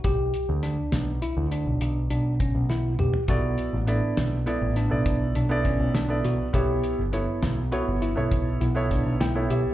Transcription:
<<
  \new Staff \with { instrumentName = "Grand piano" } { \time 11/8 \key b \minor \tempo 4 = 102 << { r1 r4. | r1 r4. | r1 r8 g''8 e''8 | } \\ { r1 r4. | <b e' a' d''>8. r16 <b e' a' d''>8. r16 <b e' a' d''>8 r16 <b e' a' d''>8. r16 <b e' a' d''>8. r16 <b e' a' d''>8 r16 | <b e' a' cis''>8. r16 <b e' a' cis''>8. r16 <b e' a' cis''>8 r16 <b e' a' cis''>8. r16 <b e' a' cis''>8. r16 <b e' a' cis''>8 r16 | } >> }
  \new Staff \with { instrumentName = "Tine electric piano" } { \time 11/8 \key b \minor g'4 d'4 e'8 d'4 d'8 cis'8 e'8 g'8 | fis'4 d'4 e'8 d'4 d'8 cis'8 d'8 fis'8 | g'4 e'4 fis'8 e'4 e'8 d'8 e'8 g'8 | }
  \new Staff \with { instrumentName = "Picked electric bass" } { \clef bass \time 11/8 \key b \minor b,,8 r16 d,8 r16 b,,8 r16 d,8 b,,16 b,,8 b,,8. b,,8. b,,16 r16 | b,,8 r16 a,,8 r16 b,,8 r16 a,,8 b,,8. b,,8. b,,8. b,,16 r16 | b,,8 r16 g,,8 r16 b,,8 r16 g,,8 b,,8. b,,8. b,,8. b,,16 r16 | }
  \new DrumStaff \with { instrumentName = "Drums" } \drummode { \time 11/8 <hh bd>8 hh8 <hh sn>8 <hh sn>8 hh8 hh8 hh8 hh8 <hh bd>8 sn8 toml16 tomfh16 | <hh bd>8 hh8 hh8 <hh sn>8 hh8 <hh sn>8 <hh bd>8 hh8 <hh bd sn>8 <hh sn>8 <hh sn>8 | <hh bd>8 hh8 <hh sn>8 <hh sn>8 hh8 hh8 <hh bd>8 hh8 <hh bd sn>8 <hh sn>8 hh8 | }
>>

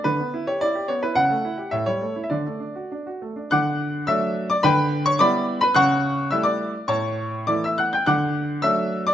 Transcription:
<<
  \new Staff \with { instrumentName = "Grand piano" } { \time 2/4 \key d \major \tempo 4 = 107 b'8. cis''16 d''8 cis''16 b'16 | fis''4 e''16 cis''8~ cis''32 e''32 | d''4 r4 | <fis'' d''' fis'''>4 <e'' e'''>8. <d'' d'''>16 |
<b' g'' b''>8. <cis'' cis'''>16 <d'' b'' d'''>8. <b' b''>16 | <fis'' cis''' fis'''>4 <e'' e'''>16 <d'' d'''>8. | <cis'' a'' cis'''>4 <d'' d'''>16 <e'' e'''>16 <fis'' fis'''>16 <g'' g'''>16 | <fis'' d''' fis'''>4 <e'' e'''>8. <d'' d'''>16 | }
  \new Staff \with { instrumentName = "Grand piano" } { \time 2/4 \key d \major d16 b16 e'16 g'16 e'16 g'16 b16 e'16 | cis16 a16 e'16 g'16 a,16 g16 a16 e'16 | d16 a16 d'16 fis'16 d'16 fis'16 a16 d'16 | d4 <fis a d'>4 |
d4 <g b e'>4 | cis4 <g a e'>4 | a,4 <e a e'>4 | d4 <fis a d'>4 | }
>>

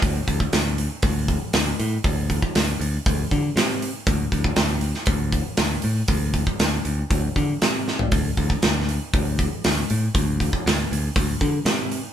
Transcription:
<<
  \new Staff \with { instrumentName = "Picked electric bass" } { \clef bass \time 4/4 \key c \mixolydian \tempo 4 = 119 d,8 d,8 d,4 d,4 d,8 a,8 | d,4 d,8 d,8 d,8 d8 c4 | d,8 d,8 d,4 d,4 d,8 a,8 | d,4 d,8 d,8 d,8 d8 c4 |
d,8 d,8 d,4 d,4 d,8 a,8 | d,4 d,8 d,8 d,8 d8 c4 | }
  \new DrumStaff \with { instrumentName = "Drums" } \drummode { \time 4/4 <hho bd>8 <hho bd>16 bd16 <hho sn>8 hho8 <hho bd>8 <hho bd>8 <hho sn>8 hho8 | <hho bd>8 <hho bd>16 bd16 <hho sn>8 hho8 <hho bd>8 <hho bd>8 <hho sn>8 hho8 | <hho bd>8 <hho bd>16 bd16 <hho sn>8 hho16 sn16 <hho bd>8 <hho bd>8 <hho sn>8 hho8 | <hho bd>8 <hho bd>16 bd16 <hho sn>8 hho8 <hho bd>8 <hho bd>8 <hho sn>8 sn16 tomfh16 |
<hho bd>8 <hho bd>16 bd16 <hho sn>8 hho8 <hho bd>8 <hho bd>8 <hho sn>8 hho8 | <hho bd>8 <hho bd>16 bd16 <hho sn>8 hho8 <hho bd>8 <hho bd>8 <hho sn>8 hho8 | }
>>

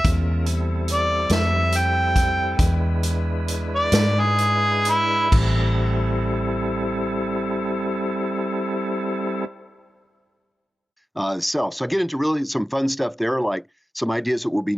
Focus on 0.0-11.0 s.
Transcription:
<<
  \new Staff \with { instrumentName = "Harmonica" } { \time 12/8 \key a \minor \tempo 4. = 42 r4 d''8 e''8 g''4 r4 r16 d''8 gis'8. e'8 | r1. | }
  \new Staff \with { instrumentName = "Tonewheel organ" } { \time 12/8 \key a \minor <gis cis' f' bes'>8 <g c' e' a'>2~ <g c' e' a'>8 <gis d' e' b'>2. | <g c' e' a'>1. | }
  \new Staff \with { instrumentName = "Fingered electric bass" } { \clef bass \time 12/8 \key a \minor e,4. f,4. e,4. gis,4. | a,,1. | }
  \new DrumStaff \with { instrumentName = "Drums" } \drummode { \time 12/8 <hh bd>8 hh8 hh8 <hh sn>8 hh8 <hh bd>8 <hh bd>8 hh8 hh8 <hh sn>8 hh8 hh8 | <cymc bd>4. r4. r4. r4. | }
>>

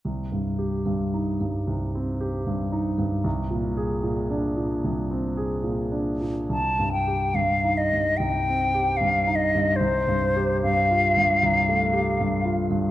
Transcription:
<<
  \new Staff \with { instrumentName = "Flute" } { \time 4/4 \key c \minor \tempo 4 = 75 r1 | r1 | a''8 g''8 f''8 ees''8 g''4 f''8 ees''8 | c''4 f''2~ f''8 r8 | }
  \new Staff \with { instrumentName = "Grand piano" } { \clef bass \time 4/4 \key c \minor \tuplet 3/2 { c,8 g,8 g'8 g,8 ees'8 g,8 c,8 c'8 g'8 g,8 ees'8 g,8 } | \tuplet 3/2 { c,8 bes,8 aes'8 bes,8 d'8 bes,8 c,8 c'8 aes'8 bes,8 d'8 bes,8 } | \tuplet 3/2 { c,8 g,8 g'8 g,8 ees'8 g,8 c,8 c'8 g'8 g,8 ees'8 g,8 } | \tuplet 3/2 { c,8 g,8 g'8 g,8 f'8 g,8 c,8 a8 g'8 g,8 f'8 g,8 } | }
>>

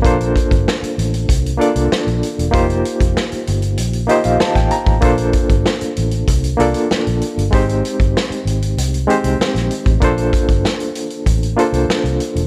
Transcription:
<<
  \new Staff \with { instrumentName = "Reed electric piano" } { \time 4/4 \key bes \major \tempo 4 = 96 << { r1 | r2 r8 ees''16 f''16 a''16 g''16 bes''8 | r1 | r1 |
r1 | } \\ { <bes d' f' a' c''>4. r4 <bes d' f' a' d''>4 r8 | <bes ees' f' g' c''>4. r4 <bes ees' f' g' c''>4 r8 | <bes d' f' a' c''>4. r4 <bes d' f' a' d''>4 r8 | <aes c' ees' g' c''>4. r4 <aes c' ees' g' c''>4 r8 |
<bes d' f' a' c''>4. r4 <bes d' f' a' c''>4 r8 | } >> }
  \new Staff \with { instrumentName = "Fingered electric bass" } { \clef bass \time 4/4 \key bes \major bes,,8 r16 g,,16 r8 a,,8 c,8 r16 c,16 r16 bes,,16 r16 e,,16 | f,,8 r16 f,,16 r8 g,,8 bes,,8 r16 bes,,16 r16 a,,16 r16 a,,16 | bes,,8 r16 g,,16 r8 a,,8 c,8 c,16 r8 bes,,16 r16 g,,16 | aes,,8 r16 g,,16 r8 aes,,8 c,8 r16 c,16 r16 bes,,16 r16 a,,16 |
bes,,8 r16 g,,16 r4 a,,8 r16 c,16 r16 c,16 r16 e,,16 | }
  \new DrumStaff \with { instrumentName = "Drums" } \drummode { \time 4/4 <hh bd>16 hh16 <hh bd>16 <hh bd>16 sn16 hh16 hh16 hh16 <hh bd>16 hh16 hh16 hh16 sn16 hh16 hh16 hh16 | <hh bd>16 hh16 hh16 <hh bd>16 sn16 hh16 hh16 hh16 hh16 hh16 hh16 hh16 sn16 <hh bd sn>16 hh16 <hh bd>16 | <hh bd>16 hh16 <hh bd>16 <hh bd>16 sn16 hh16 hh16 hh16 <hh bd>16 hh16 hh16 hh16 sn16 hh16 hh16 hh16 | <hh bd>16 hh16 hh16 <hh bd>16 sn16 hh16 hh16 hh16 hh16 hh16 hh16 hh16 sn16 <hh sn>16 hh16 <hh bd>16 |
<hh bd>16 hh16 <hh bd>16 <hh bd>16 sn16 hh16 hh16 hh16 <hh bd>16 hh16 hh16 hh16 sn16 hh16 hh16 hh16 | }
>>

